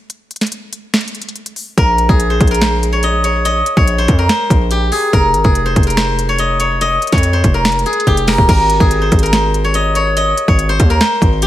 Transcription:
0.10 closed hi-hat medium
0.31 closed hi-hat soft
0.36 closed hi-hat medium
0.41 snare medium
0.41 closed hi-hat medium
0.46 closed hi-hat medium
0.52 closed hi-hat medium
0.73 closed hi-hat medium
0.94 snare loud
0.94 closed hi-hat medium
1.01 closed hi-hat medium
1.08 closed hi-hat medium
1.15 closed hi-hat soft
1.22 closed hi-hat medium
1.29 closed hi-hat medium
1.36 closed hi-hat soft
1.46 closed hi-hat medium
1.56 open hi-hat medium
1.78 2.08 A#1 loud
1.78 2.51 A#4 loud
1.78 kick loud
1.78 closed hi-hat medium
1.98 closed hi-hat medium
2.09 2.39 A#1 loud
2.09 4.37 G#4 medium
2.09 kick loud
2.20 closed hi-hat medium
2.30 2.61 C5 medium
2.40 3.62 A#1 loud
2.40 kick medium
2.40 closed hi-hat medium
2.48 4.18 A#4 medium
2.48 closed hi-hat medium
2.54 closed hi-hat medium
2.61 2.99 C5 medium
2.61 snare loud
2.61 closed hi-hat medium
2.83 closed hi-hat medium
2.93 3.24 C#5 medium
3.03 3.45 D#5 medium
3.03 closed hi-hat medium
3.24 3.77 C#5 medium
3.24 closed hi-hat medium
3.45 5.23 D#5 loud
3.45 closed hi-hat medium
3.66 closed hi-hat medium
3.77 4.07 A#1 loud
3.77 4.04 C#5 medium
3.77 kick loud
3.87 closed hi-hat medium
3.98 4.29 C5 medium
4.08 4.29 F2 loud
4.08 kick medium
4.08 closed hi-hat medium
4.18 5.13 A#4 medium
4.29 5.65 C5 medium
4.29 snare loud
4.29 closed hi-hat medium
4.50 4.91 A#1 loud
4.50 kick loud
4.50 closed hi-hat medium
4.71 4.98 G4 medium
4.71 closed hi-hat medium
4.92 5.44 G#4 medium
4.92 open hi-hat medium
5.13 5.36 F1 loud
5.13 5.86 A#4 loud
5.13 kick loud
5.13 closed hi-hat medium
5.34 5.44 G#1 medium
5.34 closed hi-hat medium
5.44 5.75 F1 loud
5.44 7.71 G#4 medium
5.44 kick loud
5.55 closed hi-hat medium
5.66 5.97 C5 medium
5.76 6.98 F1 loud
5.76 kick medium
5.76 closed hi-hat medium
5.83 7.54 A#4 medium
5.83 closed hi-hat medium
5.90 closed hi-hat medium
5.97 6.35 C5 medium
5.97 snare loud
5.97 closed hi-hat medium
6.19 closed hi-hat medium
6.29 6.60 C#5 medium
6.39 6.81 D#5 medium
6.39 closed hi-hat medium
6.60 7.12 C#5 medium
6.60 closed hi-hat medium
6.81 8.60 D#5 loud
6.81 closed hi-hat medium
7.02 closed hi-hat soft
7.07 closed hi-hat medium
7.12 7.43 F2 loud
7.12 7.39 C#5 medium
7.12 kick loud
7.12 snare medium
7.12 closed hi-hat medium
7.18 closed hi-hat medium
7.23 closed hi-hat medium
7.33 9.01 C5 medium
7.44 7.84 F1 loud
7.44 kick medium
7.44 closed hi-hat medium
7.54 8.28 A#4 medium
7.65 snare loud
7.65 closed hi-hat medium
7.72 closed hi-hat medium
7.79 closed hi-hat medium
7.86 8.13 G#4 medium
7.86 closed hi-hat soft
7.93 closed hi-hat medium
8.00 closed hi-hat medium
8.07 8.37 F1 loud
8.07 8.87 G4 medium
8.07 kick medium
8.07 closed hi-hat soft
8.17 closed hi-hat medium
8.27 8.48 A#4 medium
8.27 snare medium
8.27 open hi-hat medium
8.38 8.48 D#1 loud
8.38 kick medium
8.49 8.79 G#1 loud
8.49 9.22 A#4 loud
8.49 kick loud
8.49 closed hi-hat medium
8.49 crash loud
8.70 closed hi-hat medium
8.80 9.11 G#1 loud
8.80 11.08 G#4 medium
8.80 kick loud
8.91 closed hi-hat medium
9.02 9.33 C5 medium
9.12 10.34 G#1 loud
9.12 kick medium
9.12 closed hi-hat medium
9.19 10.90 A#4 medium
9.19 closed hi-hat medium
9.26 closed hi-hat medium
9.33 9.70 C5 medium
9.33 snare loud
9.33 closed hi-hat medium
9.54 closed hi-hat medium
9.64 9.95 C#5 medium
9.74 10.16 D#5 medium
9.74 closed hi-hat medium
9.95 10.48 C#5 medium
9.95 closed hi-hat medium
10.17 11.47 D#5 loud
10.17 closed hi-hat medium
10.38 closed hi-hat medium
10.48 10.78 G#1 loud
10.48 10.75 C#5 medium
10.48 kick loud
10.59 closed hi-hat medium
10.69 11.00 C5 loud
10.80 11.00 D#2 loud
10.80 kick medium
10.80 closed hi-hat medium
10.90 11.47 A#4 medium
11.01 11.47 C5 medium
11.01 snare loud
11.01 closed hi-hat medium
11.22 11.47 G#1 loud
11.22 kick loud
11.22 closed hi-hat medium
11.42 11.47 G4 medium
11.42 closed hi-hat medium

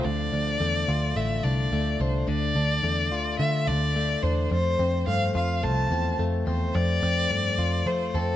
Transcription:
0.00 2.43 F3 medium
0.00 0.60 A3 medium
0.00 0.10 C4 medium
0.00 0.88 F4 medium
0.05 0.28 D2 medium
0.05 2.27 D3 medium
0.05 1.17 D5 medium
0.33 0.56 D2 medium
0.33 1.43 D4 medium
0.60 0.84 E2 medium
0.60 1.16 A3 medium
0.88 1.12 D2 medium
0.88 3.11 F4 medium
1.16 1.40 A1 medium
1.16 1.72 A3 soft
1.16 1.45 E5 medium
1.44 1.68 C2 medium
1.44 1.99 D4 medium
1.44 2.02 D5 medium
1.72 1.96 D2 medium
1.72 2.83 A3 medium
2.00 2.24 C2 medium
2.00 2.55 D4 medium
2.00 2.29 C5 medium
2.27 2.51 D2 medium
2.27 4.51 D3 medium
2.27 3.39 D5 loud
2.55 2.79 D2 medium
2.55 3.67 D4 medium
2.83 3.11 E2 medium
2.83 3.39 A3 medium
3.11 3.35 D2 medium
3.11 5.35 F4 medium
3.39 3.69 D3 medium
3.39 3.95 A3 medium
3.39 3.69 E5 medium
3.67 4.15 D2 medium
3.67 4.22 D4 medium
3.67 4.24 D5 medium
3.96 5.07 A3 medium
4.22 4.47 E2 medium
4.22 4.57 D4 medium
4.22 4.51 C5 medium
4.51 4.75 F2 loud
4.51 6.74 F2 medium
4.51 5.03 C5 loud
4.79 5.03 F2 loud
4.79 5.91 C4 medium
5.07 5.31 G2 medium
5.07 5.63 A3 medium
5.07 5.33 F5 loud
5.35 5.65 F2 loud
5.35 7.58 F4 medium
5.35 5.65 F5 medium
5.63 5.87 C2 medium
5.63 6.19 A3 medium
5.63 6.19 A5 medium
5.91 6.14 E2 medium
5.91 6.46 C4 medium
6.19 6.43 F2 medium
6.19 7.30 A3 medium
6.47 6.70 E2 medium
6.47 7.02 C4 medium
6.47 6.76 C5 medium
6.75 6.98 F2 loud
6.75 8.35 F2 medium
6.75 7.88 D5 loud
7.03 7.26 F2 medium
7.03 8.14 C4 medium
7.31 7.54 G2 medium
7.31 7.86 A3 medium
7.58 7.82 F2 medium
7.58 8.35 F4 medium
7.86 8.16 F3 medium
7.86 8.35 A3 medium
7.86 8.16 C5 medium
8.14 8.35 F2 medium
8.14 8.35 C4 medium
8.14 8.35 A4 medium

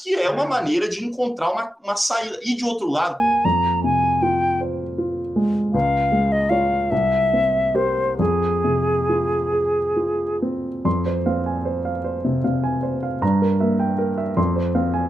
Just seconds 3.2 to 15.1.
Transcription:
3.20 3.41 E2 soft
3.20 3.47 E3 soft
3.20 3.45 A#3 soft
3.20 3.46 G4 soft
3.20 3.46 C5 soft
3.20 3.46 G#5 medium
3.45 5.70 F2 soft
3.45 3.83 A#5 medium
3.84 4.45 C3 soft
3.84 4.24 G#5 soft
4.22 4.83 F4 soft
4.22 4.60 G5 soft
4.61 5.21 C5 soft
4.98 5.59 F4 soft
5.36 5.74 G#3 soft
5.73 6.88 C#2 soft
5.73 6.34 F5 medium
6.12 6.75 G#3 soft
6.32 6.51 D#5 medium
6.49 6.87 F4 soft
6.49 6.87 C#5 soft
6.49 6.92 F5 soft
6.91 8.15 C2 soft
6.91 7.77 E5 medium
7.33 8.02 C4 soft
7.75 8.15 G4 soft
7.75 8.15 A#4 soft
7.75 8.18 C5 medium
8.19 10.81 F2 soft
8.19 10.37 G#4 soft
8.64 9.35 C3 soft
9.09 9.79 F4 soft
9.52 10.23 G#4 soft
9.96 10.68 F4 soft
10.42 10.86 C4 soft
10.85 13.18 F2 soft
10.85 11.18 C6 soft
11.06 11.38 C5 soft
11.26 11.89 C4 soft
11.26 11.58 F5 soft
11.46 11.77 G#5 soft
11.65 11.97 C5 soft
11.85 12.16 F5 soft
12.04 12.36 C5 soft
12.25 12.43 C3 soft
12.44 13.07 C3 soft
12.44 12.75 F5 soft
12.64 12.95 G#5 soft
12.83 13.14 C5 soft
13.03 13.22 F5 soft
13.22 14.34 G2 soft
13.22 13.53 A#5 soft
13.42 13.73 A#4 soft
13.60 14.22 A#3 soft
13.60 13.92 E5 soft
13.80 14.11 G5 soft
13.98 14.30 A#4 soft
14.18 14.37 E5 soft
14.37 15.10 F2 soft
14.37 14.68 C6 soft
14.56 14.86 C5 soft
14.75 15.10 C4 soft
14.75 15.06 F5 soft
14.94 15.10 G#5 soft

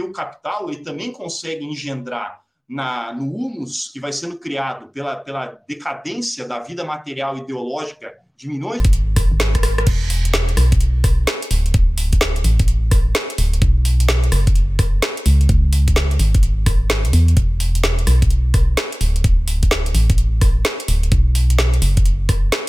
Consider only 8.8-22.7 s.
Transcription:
8.80 9.31 G#1 medium
8.85 kick loud
8.85 closed hi-hat medium
8.93 closed hi-hat medium
9.16 kick loud
9.16 cross-stick medium
9.16 open hi-hat loud
9.31 9.85 G#1 medium
9.40 snare loud
9.55 kick medium
9.55 cross-stick medium
9.55 closed hi-hat medium
9.63 cross-stick medium
9.63 open hi-hat loud
9.78 cross-stick medium
9.78 closed hi-hat soft
9.87 10.56 E1 loud
9.87 kick loud
9.87 closed hi-hat medium
9.87 crash medium
10.10 open hi-hat loud
10.25 closed hi-hat medium
10.34 snare loud
10.49 closed hi-hat soft
10.57 11.26 B1 medium
10.57 cross-stick medium
10.57 open hi-hat loud
10.72 kick loud
10.72 closed hi-hat medium
10.81 closed hi-hat medium
11.04 kick loud
11.04 cross-stick medium
11.04 open hi-hat loud
11.27 snare loud
11.42 closed hi-hat medium
11.51 11.72 D1 medium
11.51 open hi-hat loud
11.66 closed hi-hat soft
11.74 12.43 D1 loud
11.74 kick loud
11.74 closed hi-hat medium
11.98 open hi-hat loud
12.13 kick medium
12.13 closed hi-hat medium
12.21 snare loud
12.36 closed hi-hat soft
12.44 13.13 A1 medium
12.44 open hi-hat loud
12.59 kick loud
12.59 closed hi-hat medium
12.68 closed hi-hat medium
12.91 kick loud
12.91 cross-stick medium
12.91 open hi-hat loud
13.15 snare loud
13.30 closed hi-hat medium
13.38 13.60 D1 medium
13.38 open hi-hat loud
13.53 closed hi-hat soft
13.62 14.31 B1 loud
13.62 kick loud
13.62 closed hi-hat medium
13.85 open hi-hat loud
14.00 closed hi-hat medium
14.09 snare loud
14.24 closed hi-hat soft
14.32 15.01 F#1 medium
14.32 cross-stick medium
14.32 open hi-hat loud
14.47 kick loud
14.47 closed hi-hat medium
14.55 closed hi-hat medium
14.79 kick loud
14.79 cross-stick medium
14.79 open hi-hat loud
15.02 snare loud
15.17 closed hi-hat soft
15.26 15.47 C#2 medium
15.26 open hi-hat loud
15.41 closed hi-hat soft
15.49 16.18 C#2 loud
15.49 kick loud
15.49 closed hi-hat medium
15.73 open hi-hat loud
15.88 kick medium
15.88 closed hi-hat medium
15.96 snare loud
16.11 closed hi-hat soft
16.19 17.06 G#1 medium
16.19 open hi-hat loud
16.35 kick loud
16.35 closed hi-hat medium
16.43 closed hi-hat medium
16.66 kick loud
16.66 cross-stick medium
16.66 open hi-hat loud
16.90 snare loud
17.05 17.12 C#2 loud
17.05 closed hi-hat soft
17.13 17.35 E2 medium
17.13 open hi-hat loud
17.28 closed hi-hat soft
17.37 18.06 E1 loud
17.37 kick loud
17.37 closed hi-hat medium
17.60 open hi-hat loud
17.75 closed hi-hat medium
17.84 snare loud
17.99 closed hi-hat soft
18.07 18.76 B1 medium
18.07 cross-stick medium
18.07 open hi-hat loud
18.22 kick loud
18.22 closed hi-hat medium
18.30 closed hi-hat medium
18.54 kick loud
18.54 cross-stick medium
18.54 open hi-hat loud
18.77 snare loud
18.92 closed hi-hat medium
19.01 19.23 D1 medium
19.01 open hi-hat loud
19.16 closed hi-hat soft
19.24 19.93 D1 loud
19.24 kick loud
19.24 closed hi-hat medium
19.48 open hi-hat loud
19.63 kick medium
19.63 closed hi-hat medium
19.71 snare loud
19.86 closed hi-hat soft
19.95 20.63 A1 medium
19.95 open hi-hat loud
20.10 kick loud
20.10 closed hi-hat medium
20.18 closed hi-hat medium
20.41 kick loud
20.41 cross-stick medium
20.41 open hi-hat loud
20.65 snare loud
20.80 closed hi-hat medium
20.88 21.10 D1 medium
20.88 open hi-hat loud
21.03 closed hi-hat soft
21.12 21.81 B1 loud
21.12 kick loud
21.12 closed hi-hat medium
21.35 open hi-hat loud
21.50 closed hi-hat medium
21.59 snare loud
21.74 closed hi-hat soft
21.82 22.51 F#1 medium
21.82 open hi-hat loud
21.97 kick loud
21.97 closed hi-hat medium
22.05 closed hi-hat medium
22.29 kick loud
22.29 cross-stick medium
22.29 open hi-hat loud
22.52 snare loud

